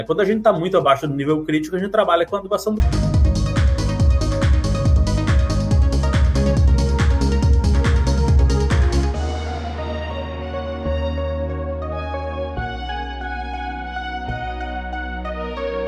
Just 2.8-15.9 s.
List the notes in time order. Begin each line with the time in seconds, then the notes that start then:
Already playing: G#3 B3 D#4
2.82 D#5, closed hi-hat, mid tom, tambourine
2.92 G#1 D#4 D#5, clap, open hi-hat, tambourine
3.03 closed hi-hat, mid tom, tambourine
3.14 B4, kick, closed hi-hat, tambourine
3.25 G#1 D#4 C#5, closed hi-hat, tambourine
3.35 G#1, open hi-hat, mid tom, tambourine
3.46 D#5, closed hi-hat, tambourine
3.57 D#4, kick, clap, closed hi-hat, tambourine
3.67 C#5, closed hi-hat, tambourine
3.78 G#1 B4, open hi-hat, tambourine
3.89 D#4, closed hi-hat, tambourine
3.99 C#5, kick, closed hi-hat, tambourine
4.10 D#5, closed hi-hat, tambourine
4.21 G#1 D#4, open hi-hat, tambourine
4.32 C#5, clap, closed hi-hat, tambourine
4.42 B4, kick, clap, closed hi-hat, tambourine
4.53 D#4, closed hi-hat, tambourine
4.64 G#1 C#5, open hi-hat, tambourine
4.75 D#5, open hi-hat, mid tom, tambourine
4.85 D#4, kick, closed hi-hat, tambourine
4.96 G#1 D#5, closed hi-hat, tambourine
5.07 G#1 B4, open hi-hat, tambourine
5.17 D#4, closed hi-hat, tambourine
5.28 C#5, kick, clap, closed hi-hat, tambourine
5.39 D#5, closed hi-hat, tambourine
5.50 G#1 D#4, open hi-hat, tambourine
5.60 closed hi-hat, tambourine
5.71 C#3 A#3 F4 G#4 C#5, kick, closed hi-hat, tambourine
5.82 C#4, closed hi-hat, tambourine
5.92 C#2, open hi-hat, tambourine
6.03 A#4 D#5, closed hi-hat, tambourine
6.14 C#4, kick, clap, closed hi-hat, tambourine
6.25 closed hi-hat, mid tom, tambourine
6.35 C#2 G#4 C#5, clap, open hi-hat, tambourine
6.46 C#4, closed hi-hat, mid tom, tambourine
6.57 kick, closed hi-hat, tambourine
6.67 C#2 A#4, closed hi-hat, tambourine
6.78 C#2 C#4, open hi-hat, mid tom, tambourine
6.89 closed hi-hat, tambourine
7.00 G#4, kick, clap, closed hi-hat, tambourine
7.10 C#4 A#4, closed hi-hat, tambourine
7.21 C#2, open hi-hat, tambourine
7.32 A#4, closed hi-hat, tambourine
7.42 C#4 A#4, kick, closed hi-hat, tambourine
7.53 closed hi-hat, tambourine
7.64 C#2 G#4, kick, open hi-hat, tambourine
7.75 C#4 A#4, clap, closed hi-hat, tambourine
7.85 kick, clap, closed hi-hat, tambourine
7.96 A#4, closed hi-hat, mid tom, tambourine
8.07 C#2 C#4 A#4, open hi-hat, tambourine
8.18 open hi-hat, mid tom, tambourine
8.28 G#4, kick, closed hi-hat, tambourine
8.39 C#2 C#4 G#4, closed hi-hat, tambourine
8.50 C#2 A#4, open hi-hat, tambourine
8.60 A#4, closed hi-hat, tambourine
8.71 F4 C#5, kick, clap, closed hi-hat, tambourine
8.82 G#4, closed hi-hat, tambourine
8.92 C#2 C#4, open hi-hat, tambourine
9.03 G#4, closed hi-hat, tambourine
9.14 D#2 D#3 A#3 C#4 F#4 D#5 F#5, crash, downlifter
9.46 F5
9.78 D#5 A#5
10.10 C#5
10.43 F#5
10.53 C#5
10.85 D#2 C#5 A#5
11.17 C#5
11.50 C#5
11.82 D#5
11.93 G#5
12.14 C#5
12.57 B1 F#3 B3 D#4 F#5
12.89 G#5
13.21 F#5 G#5
13.53 F#5
13.85 F#5
13.96 F#5
14.28 B1 D#5 F#5
14.60 F#5
14.93 F#5
15.25 D#5
15.35 A#4
15.57 C#5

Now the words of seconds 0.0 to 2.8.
Quando a gente está muito abaixo do nível crítico, a gente trabalha com adubação de